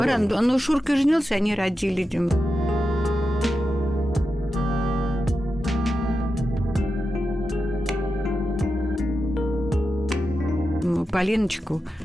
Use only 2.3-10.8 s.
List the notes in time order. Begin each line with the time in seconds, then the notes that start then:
Already playing: D#4
2.30 C#2 C#3 D#3 F3 G#3 A#3 F4 G4, kick, closed hi-hat
2.69 G#4
3.05 G#4, closed hi-hat
3.41 A#4, snare, closed hi-hat
4.15 G#1, kick, closed hi-hat
4.53 G1 C#3 F3 G3 A#3 C#4 G4, closed hi-hat
5.27 kick, closed hi-hat
5.64 C2 C3 E3 G#3 A#3 E4 G4, snare, closed hi-hat
5.86 snare
6.02 A#1, high tom
6.20 mid tom
6.37 F#1, closed hi-hat, mid tom
6.57 floor tom
6.75 F1 F3 G3 G#3 C4 D#4 F4 G4 G5, kick, closed hi-hat
7.15 F4
7.50 G1 G#4, closed hi-hat
7.86 G4, finger snap, closed hi-hat
8.25 G3 G#3 D#4 F4
8.59 B1 D#4, kick, closed hi-hat
8.98 A#1 C#3 G#3 A#3 C4 C#4 D#4, closed hi-hat
9.37 A#4
9.72 C#2 G#4, kick, closed hi-hat
10.09 D#2 D#3 G3 C4 C#4 F4 G4 C5, finger snap, closed hi-hat
10.40 D4
10.49 D#4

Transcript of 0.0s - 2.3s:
Рано. рано. Ну, Шурка женился, они родили